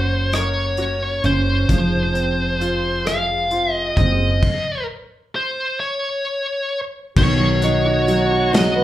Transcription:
0.00 1.20 F#1 loud
0.00 1.64 F#3 medium
0.00 0.31 A#3 medium
0.00 0.78 C#4 soft
0.00 1.20 C#4 soft
0.00 0.77 F#4 soft
0.00 1.69 F#4 medium
0.00 0.35 C5 medium
0.32 1.23 A#3 medium
0.32 1.66 A#4 soft
0.32 1.25 C#5 medium
0.32 cross-stick medium
0.32 closed hi-hat medium
0.77 2.15 C#4 medium
0.77 1.67 F#4 soft
0.77 closed hi-hat soft
1.24 1.67 F#1 medium
1.24 1.69 A#3 medium
1.24 1.68 C#4 soft
1.24 3.13 C5 medium
1.24 closed hi-hat soft
1.68 3.94 F1 medium
1.68 4.39 F3 medium
1.68 3.06 G#3 medium
1.68 2.60 F4 medium
1.68 kick loud
1.68 closed hi-hat medium
2.14 3.93 C4 soft
2.14 3.51 C4 soft
2.14 closed hi-hat soft
2.61 3.50 F4 soft
2.61 4.52 F4 medium
2.61 closed hi-hat soft
3.05 3.96 G#3 medium
3.05 4.39 G#4 soft
3.05 3.74 F5 medium
3.05 cross-stick medium
3.05 closed hi-hat medium
3.51 4.52 C4 soft
3.51 4.40 F4 medium
3.51 closed hi-hat soft
3.74 3.97 D#5 medium
3.97 4.40 F#1 medium
3.97 4.52 G#3 soft
3.97 4.41 C4 medium
3.97 4.85 D#5 medium
3.97 kick medium
3.97 closed hi-hat soft
4.43 kick loud
4.43 crash medium
5.36 5.77 C5 medium
5.80 6.79 C#5 medium
7.16 8.83 B1 loud
7.16 8.83 B2 medium
7.16 8.83 D#3 medium
7.16 8.83 F#4 loud
7.16 8.06 F#4 medium
7.16 8.50 C#5 medium
7.16 kick loud
7.16 crash loud
7.39 8.06 F#3 soft
7.62 8.52 B3 medium
7.62 8.83 D#4 medium
7.62 closed hi-hat medium
7.86 8.29 F#4 medium
8.07 8.52 F#3 medium
8.07 8.83 F#4 medium
8.07 closed hi-hat medium
8.31 8.83 F#4 soft
8.53 8.83 F#3 medium
8.53 8.83 B3 medium
8.53 8.83 D#5 medium
8.53 snare loud
8.53 closed hi-hat loud
8.76 8.83 B4 medium

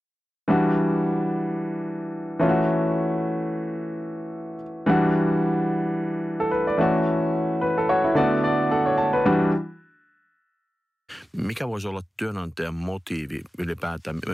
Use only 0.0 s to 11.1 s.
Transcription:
0.48 2.36 E3 medium
0.48 2.37 G3 medium
0.48 2.37 D4 medium
0.48 2.38 F#4 medium
2.39 4.55 E3 medium
2.39 4.56 A3 medium
2.39 4.56 C#4 medium
2.39 2.49 F4 medium
2.49 4.60 F#4 medium
4.86 6.74 E3 medium
4.86 6.75 G3 medium
4.86 6.76 D4 medium
4.86 6.76 F#4 medium
6.40 6.51 A4 medium
6.51 6.66 B4 medium
6.67 6.93 D5 medium
6.78 8.12 E3 medium
6.78 8.13 A3 medium
6.78 8.13 C#4 medium
6.78 7.60 F#4 medium
7.61 7.76 B4 medium
7.78 7.88 A4 medium
7.89 8.03 F#4 medium
7.89 8.14 C#5 medium
8.04 8.30 E4 medium
8.15 9.23 D3 medium
8.15 9.23 A3 medium
8.15 9.24 B3 medium
8.15 9.24 F#4 medium
8.15 8.42 D5 medium
8.44 8.69 D5 medium
8.71 8.86 A4 medium
8.71 8.96 F#5 medium
8.86 9.12 C#5 medium
8.97 9.23 A5 medium
9.13 9.39 B4 medium
9.25 9.51 E3 medium
9.25 9.51 G3 medium
9.25 9.51 D4 medium
9.25 9.51 F#4 medium

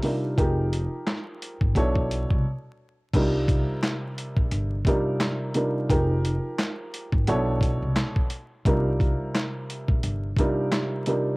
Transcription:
0.03 0.35 C3 medium
0.03 0.35 G3 medium
0.03 0.36 D4 medium
0.03 0.36 D#4 medium
0.03 0.36 F4 medium
0.03 0.36 A#4 medium
0.03 open hi-hat medium
0.37 0.85 F1 loud
0.37 1.75 F3 medium
0.37 1.76 D#4 medium
0.37 1.76 G4 medium
0.37 1.76 G#4 medium
0.37 1.76 A#4 loud
0.37 kick loud
0.37 closed hi-hat medium
0.73 closed hi-hat medium
1.07 snare loud
1.07 clap medium
1.07 closed hi-hat loud
1.42 closed hi-hat medium
1.61 1.74 G#1 medium
1.61 kick medium
1.75 2.23 B1 loud
1.75 2.45 B2 medium
1.75 2.45 F#3 medium
1.75 2.45 D4 medium
1.75 2.45 E4 medium
1.75 2.45 A4 medium
1.75 2.46 C#5 loud
1.75 kick medium
1.75 closed hi-hat medium
1.95 kick medium
2.11 closed hi-hat medium
2.30 2.43 C2 medium
2.30 kick medium
3.14 3.61 C2 loud
3.14 4.75 C3 medium
3.14 4.75 G3 medium
3.14 4.75 D4 medium
3.14 4.75 D#4 medium
3.14 4.75 F4 medium
3.14 4.76 A#4 loud
3.14 kick loud
3.14 closed hi-hat medium
3.14 crash loud
3.48 kick loud
3.48 closed hi-hat medium
3.83 snare loud
3.83 clap medium
3.83 closed hi-hat loud
4.18 closed hi-hat medium
4.37 4.50 A#1 medium
4.37 kick medium
4.51 4.82 G1 medium
4.51 closed hi-hat medium
4.85 5.51 C3 medium
4.85 5.51 G3 medium
4.85 5.51 D4 medium
4.85 5.51 D#4 medium
4.85 5.51 F4 medium
4.85 5.52 A#4 loud
4.85 kick loud
4.85 closed hi-hat medium
5.20 snare loud
5.20 clap medium
5.20 closed hi-hat loud
5.54 5.87 C3 medium
5.54 5.87 G3 medium
5.54 5.87 D4 medium
5.54 5.87 D#4 medium
5.54 5.88 F4 medium
5.54 5.88 A#4 medium
5.54 closed hi-hat medium
5.89 6.37 F1 loud
5.89 7.27 F3 medium
5.89 7.27 D#4 medium
5.89 7.28 G4 medium
5.89 7.28 G#4 medium
5.89 7.28 A#4 loud
5.89 kick loud
5.89 closed hi-hat medium
6.25 closed hi-hat medium
6.59 snare loud
6.59 clap medium
6.59 closed hi-hat loud
6.94 closed hi-hat medium
7.12 7.25 G#1 medium
7.12 kick medium
7.27 7.75 B1 loud
7.27 8.24 B2 medium
7.27 8.24 F#3 medium
7.27 8.24 D4 medium
7.27 8.24 E4 medium
7.27 8.25 A4 medium
7.27 8.25 C#5 loud
7.27 closed hi-hat medium
7.61 kick loud
7.61 closed hi-hat medium
7.82 7.95 C2 medium
7.96 snare loud
7.96 clap medium
7.96 closed hi-hat loud
8.16 kick loud
8.30 closed hi-hat medium
8.65 9.13 C2 loud
8.65 10.26 C3 loud
8.65 10.27 G3 medium
8.65 10.27 D4 medium
8.65 10.27 D#4 medium
8.65 10.27 F4 medium
8.65 10.27 A#4 loud
8.65 kick loud
8.65 closed hi-hat medium
9.00 kick loud
9.00 closed hi-hat medium
9.35 snare loud
9.35 clap medium
9.35 closed hi-hat medium
9.70 closed hi-hat medium
9.88 10.01 A#1 medium
9.88 kick medium
10.03 10.34 G1 loud
10.03 closed hi-hat medium
10.37 11.02 C3 medium
10.37 11.03 G3 medium
10.37 11.03 D4 medium
10.37 11.03 D#4 medium
10.37 11.03 F4 medium
10.37 11.03 A#4 loud
10.37 kick loud
10.37 closed hi-hat medium
10.72 snare loud
10.72 clap medium
10.72 closed hi-hat loud
11.06 11.36 C3 medium
11.06 11.36 G3 medium
11.06 11.36 D4 medium
11.06 11.36 D#4 medium
11.06 11.36 F4 medium
11.06 11.36 A#4 medium
11.06 closed hi-hat medium

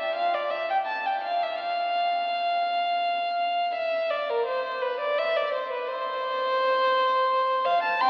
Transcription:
0.00 0.15 E5 medium
0.15 0.33 F5 medium
0.34 0.52 D5 medium
0.51 0.69 E5 medium
0.70 0.77 G5 medium
0.86 1.04 A5 medium
1.06 1.24 G5 medium
1.24 1.42 F5 medium
1.43 1.61 E5 medium
1.60 3.71 F5 medium
3.74 4.10 E5 medium
4.10 4.28 D5 medium
4.30 4.47 A#4 medium
4.45 4.81 C5 medium
4.81 5.00 B4 medium
5.00 5.18 D5 medium
5.18 5.36 E5 medium
5.36 5.54 D5 medium
5.54 5.71 C5 medium
5.72 5.89 B4 medium
5.88 7.65 C5 medium
7.65 7.83 F5 medium
7.82 8.00 A5 medium
8.00 8.09 G5 medium
8.00 8.09 C6 medium

